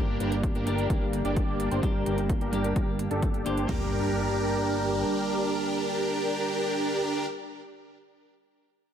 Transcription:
0.00 0.18 G1 medium
0.00 0.63 G2 medium
0.00 0.64 G3 medium
0.00 3.65 G3 medium
0.00 0.64 A#3 medium
0.00 3.65 A#3 medium
0.00 0.17 D4 medium
0.00 0.64 D4 medium
0.00 3.65 D4 medium
0.00 0.18 G4 medium
0.00 0.65 G4 medium
0.00 0.18 A#4 medium
0.20 0.53 G1 medium
0.20 0.35 D4 medium
0.20 0.35 G4 medium
0.20 0.35 A#4 medium
0.20 closed hi-hat medium
0.32 closed hi-hat soft
0.43 kick loud
0.43 closed hi-hat medium
0.55 0.88 G1 loud
0.55 0.87 D4 medium
0.55 0.87 G4 medium
0.55 0.87 A#4 medium
0.55 closed hi-hat soft
0.66 1.80 G2 medium
0.66 1.80 G3 medium
0.66 1.80 A#3 medium
0.66 1.81 D4 medium
0.66 1.81 G4 medium
0.66 closed hi-hat medium
0.78 closed hi-hat soft
0.90 1.23 G1 loud
0.90 1.05 D4 medium
0.90 1.05 G4 medium
0.90 1.05 A#4 medium
0.90 kick loud
0.90 closed hi-hat medium
1.13 closed hi-hat medium
1.25 1.69 G1 medium
1.25 1.69 D4 medium
1.25 1.69 G4 medium
1.25 1.69 D5 medium
1.25 closed hi-hat soft
1.36 kick loud
1.36 closed hi-hat medium
1.60 closed hi-hat medium
1.71 1.81 G1 medium
1.71 1.80 D4 loud
1.71 1.80 G4 medium
1.71 1.80 C5 loud
1.71 closed hi-hat soft
1.82 2.04 G1 medium
1.82 2.49 G2 medium
1.82 2.50 G3 medium
1.82 2.50 A#3 medium
1.82 2.03 D4 medium
1.82 2.50 D4 medium
1.82 2.04 G4 medium
1.82 2.51 G4 medium
1.82 2.03 A#4 medium
1.82 kick loud
1.82 closed hi-hat medium
2.06 2.39 G1 medium
2.06 2.21 D4 medium
2.06 2.21 G4 medium
2.06 2.21 A#4 medium
2.06 closed hi-hat medium
2.18 closed hi-hat soft
2.29 kick loud
2.29 closed hi-hat medium
2.41 2.74 G1 medium
2.41 2.73 D4 medium
2.41 2.73 G4 medium
2.41 2.73 A#4 medium
2.41 closed hi-hat soft
2.52 3.43 G2 medium
2.52 3.43 G3 medium
2.52 3.43 A#3 medium
2.52 3.44 D4 medium
2.52 3.44 G4 medium
2.52 closed hi-hat medium
2.64 closed hi-hat soft
2.76 3.09 G1 medium
2.76 2.91 D4 medium
2.76 2.91 G4 medium
2.76 2.91 A#4 medium
2.76 kick loud
2.76 closed hi-hat medium
2.99 closed hi-hat medium
3.11 3.43 G1 loud
3.11 3.43 D4 medium
3.11 3.43 G4 medium
3.11 3.43 A4 loud
3.11 closed hi-hat soft
3.23 kick loud
3.23 closed hi-hat medium
3.34 closed hi-hat soft
3.45 3.67 G1 medium
3.45 3.66 G2 medium
3.45 3.66 G3 medium
3.45 3.66 A#3 medium
3.45 3.66 D4 medium
3.45 3.66 G4 medium
3.45 3.67 G4 medium
3.45 3.66 C5 medium
3.45 closed hi-hat medium
3.57 closed hi-hat soft
3.67 5.05 G1 medium
3.67 7.24 G3 medium
3.67 7.26 G3 medium
3.67 7.26 A#3 medium
3.67 7.26 D4 medium
3.67 7.27 D4 medium
3.67 7.26 G4 medium
3.67 7.28 G4 medium
3.67 7.26 A#4 medium
3.67 kick loud
3.67 floor tom loud
3.67 crash medium
3.67 impact medium

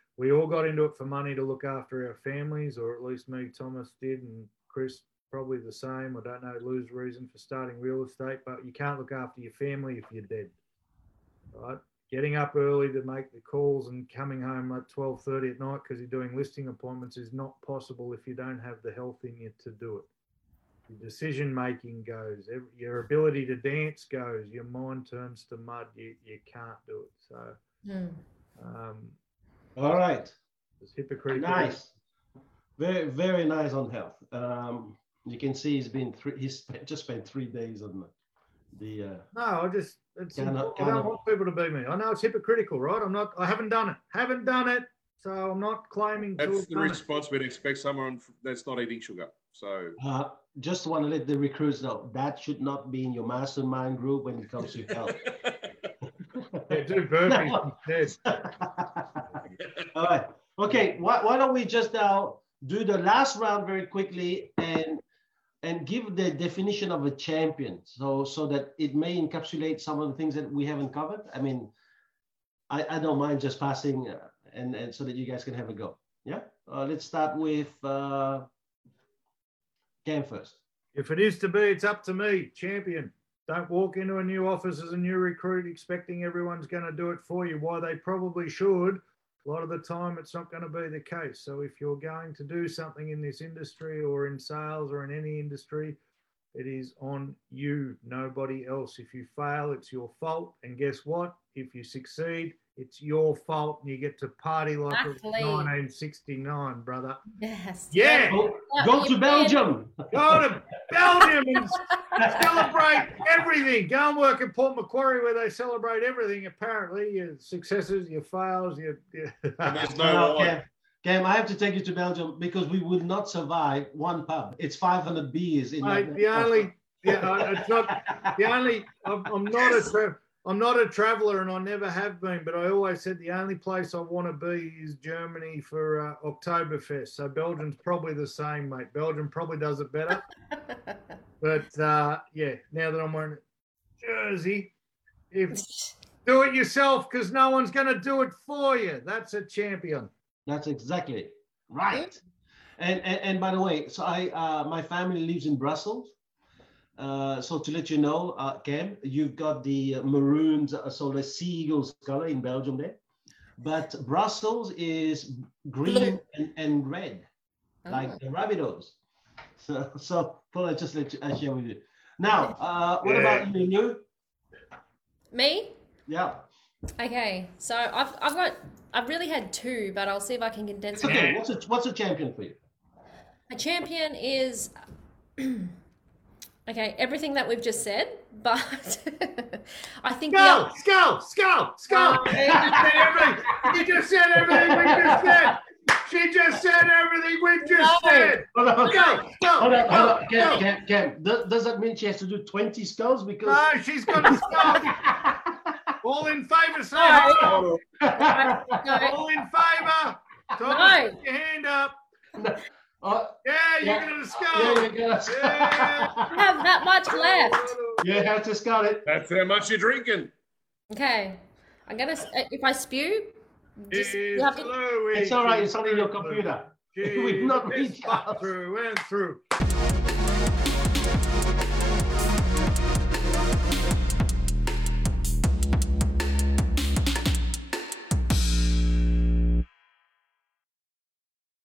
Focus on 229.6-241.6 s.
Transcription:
229.60 232.36 F#1 medium
229.60 229.87 F4 medium
229.60 229.87 F#4 medium
229.60 229.87 A#4 medium
229.60 229.87 D#5 medium
229.60 kick loud
229.70 closed hi-hat medium
229.89 230.26 G#3 medium
229.89 230.26 F4 medium
229.89 230.26 F#4 medium
229.89 230.26 A#4 medium
229.89 kick medium
229.89 closed hi-hat medium
230.09 snare loud
230.09 closed hi-hat medium
230.28 230.54 G#3 loud
230.28 230.55 F4 medium
230.28 230.55 F#4 medium
230.28 230.54 A#4 medium
230.28 230.54 D#5 loud
230.28 closed hi-hat medium
230.47 kick loud
230.47 closed hi-hat medium
230.57 230.83 G#3 medium
230.57 230.83 F4 medium
230.57 230.83 F#4 medium
230.57 230.83 A#4 medium
230.57 230.83 C#5 medium
230.66 snare medium
230.66 open hi-hat medium
230.85 231.12 G#3 medium
230.85 231.12 F4 medium
230.85 231.12 F#4 medium
230.85 231.12 A#4 medium
230.85 231.12 C#5 loud
230.85 kick loud
230.85 closed hi-hat medium
230.85 ride medium
230.95 snare medium
231.04 closed hi-hat medium
231.14 231.40 G#3 medium
231.14 231.40 F#4 medium
231.14 231.40 D#5 medium
231.14 kick loud
231.23 closed hi-hat medium
231.42 231.78 G#3 medium
231.42 231.79 F4 medium
231.42 231.79 F#4 medium
231.42 231.79 A#4 medium
231.42 231.79 C#5 medium
231.42 closed hi-hat medium
231.61 snare loud
231.61 closed hi-hat medium
231.81 232.07 G#3 medium
231.81 232.07 F4 medium
231.81 232.07 F#4 medium
231.81 232.07 A#4 medium
231.81 232.07 C#5 loud
231.81 closed hi-hat medium
232.00 kick medium
232.00 closed hi-hat medium
232.10 232.27 G#3 medium
232.10 232.26 F4 medium
232.10 232.27 F#4 medium
232.10 232.27 A#4 medium
232.10 232.27 D#5 medium
232.19 open hi-hat medium
232.29 232.36 G#3 medium
232.29 232.36 F4 medium
232.29 232.36 F#4 medium
232.29 232.36 A#4 medium
232.29 232.36 D#5 medium
232.38 235.42 D#1 medium
232.38 232.65 F#3 medium
232.38 232.65 D#4 medium
232.38 232.65 F4 medium
232.38 232.65 A#4 medium
232.38 232.65 C#5 loud
232.38 kick loud
232.38 closed hi-hat medium
232.38 ride medium
232.57 closed hi-hat medium
232.67 kick loud
232.76 closed hi-hat medium
232.95 233.31 F#3 medium
232.95 kick medium
232.95 closed hi-hat medium
233.14 snare loud
233.14 closed hi-hat medium
233.33 233.60 F#3 loud
233.33 233.60 D#4 medium
233.33 233.60 F4 medium
233.33 233.60 A#4 loud
233.33 233.60 D#5 loud
233.33 closed hi-hat medium
233.53 kick loud
233.53 closed hi-hat medium
233.63 233.89 F#3 medium
233.63 233.89 D#4 medium
233.63 233.89 F4 medium
233.63 233.89 A#4 medium
233.63 233.89 C5 medium
233.72 snare medium
233.72 open hi-hat medium
233.91 kick loud
233.91 closed hi-hat medium
233.91 ride medium
234.10 closed hi-hat medium
234.20 kick loud
234.29 closed hi-hat medium
234.48 closed hi-hat medium
234.67 snare loud
234.67 closed hi-hat medium
234.86 closed hi-hat medium
235.05 kick medium
235.05 closed hi-hat medium
235.25 open hi-hat medium
235.44 236.95 C#2 medium
235.44 kick loud
235.44 closed hi-hat medium
235.44 ride soft
235.63 closed hi-hat medium
235.73 kick loud
235.82 closed hi-hat medium
236.01 kick medium
236.01 closed hi-hat medium
236.20 snare loud
236.20 closed hi-hat medium
236.39 closed hi-hat medium
236.58 kick loud
236.58 closed hi-hat medium
236.77 snare medium
236.77 open hi-hat medium
236.96 kick loud
236.96 closed hi-hat medium
236.96 ride soft
237.06 snare medium
237.16 snare medium
237.16 closed hi-hat medium
237.26 kick loud
237.26 snare medium
237.35 closed hi-hat medium
237.54 closed hi-hat medium
237.73 snare loud
237.73 closed hi-hat medium
237.92 closed hi-hat medium
238.11 kick medium
238.11 closed hi-hat medium
238.30 239.60 A#1 loud
238.30 kick loud
238.30 crash medium

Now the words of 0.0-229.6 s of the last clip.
We all got into it for money to look after our families, or at least me, Thomas did, and Chris probably the same. I don't know Lou's reason for starting real estate, but you can't look after your family if you're dead. Right? Getting up early to make the calls and coming home at 12:30 at night because you're doing listing appointments is not possible if you don't have the health in you to do it. Your decision making goes, your ability to dance goes, your mind turns to mud. You you can't do it. So Hmm. um, All right. it's hypocritical. Nice. Very, very nice on health. Um, you can see he's been three, he's spent, just spent three days on the, the uh, No, I just it's Cannot- I don't cannot- want people to be me. I know it's hypocritical, right? I'm not. I haven't done it. Haven't done it. So I'm not claiming That's have the done it. response we'd expect someone that's not eating sugar. So Uh, just want to let the recruits know that should not be in your mastermind group when it comes to health. Yeah, do burpees instead. All right. Okay. Why, why don't we just now do the last round very quickly and and give the definition of a champion, so so that it may encapsulate some of the things that we haven't covered. I mean, I, I don't mind just passing uh, and and so that you guys can have a go. Yeah. Uh, let's start with uh, Cam first. If it is to be, it's up to me, champion. Don't walk into a new office as a new recruit expecting everyone's going to do it for you. Why they probably should. A lot of the time, it's not going to be the case. So, if you're going to do something in this industry or in sales or in any industry, it is on you, nobody else. If you fail, it's your fault. And guess what? If you succeed, it's your fault and you get to party like it was 1969, brother. Yes. Yeah, Go, Yeah, go you to. Belgium. go to Belgium and celebrate everything. Go and work at Port Macquarie where they celebrate everything, apparently. Your successes, your fails, your. your... There's No, no. Cam, Cam, I have to take you to Belgium because we would not survive one pub. It's 500 beers in Mate, the only, yeah, I- it's not the only. I'm, I'm not a tra- I'm not a traveller, and I never have been. But I always said the only place I want to be is Germany for uh, Oktoberfest. So Belgium's probably the same, mate. Belgium probably does it better. But uh, yeah, now that I'm wearing a jersey, if do it yourself because no one's going to do it for you. That's a champion. That's exactly right. And, and and by the way, so I uh, my family lives in Brussels. Uh, so to let you know, uh, Cam, you've got the uh, maroons, uh, so the seagulls color in Belgium there, but Brussels is green and, and red, Oh. like the Rabbitohs. So so thought I just let you I share with you. Now, uh, what about you, New? Me? Yeah. Okay, so I've I've got I've really had two, but I'll see if I can condense It's it. okay. What's a what's a champion for you? A champion is okay, everything that we've just said, but I think the Go, oth- skull, skull, skull. Oh, You just said everything. You just said everything we just said. She just said everything we just No. said. Hold on, Go, go, hold on, hold go, on. Cam, go. Cam, Cam. Does, does that mean she has to do 20 skulls? Because No, she's got a skull. All in favour, say No. aye. Oh, no, All in favour. Thomas, No. your hand up. Oh, Yeah, you Yeah. got a yeah, skull. you got Yeah. I have that much left. Yeah, have just got it. that's how much you're drinking. Okay, I'm gonna if I spew, just you It's have to. Louis. It's all right. It's only your computer. She's We've not a reached spot out. through and through.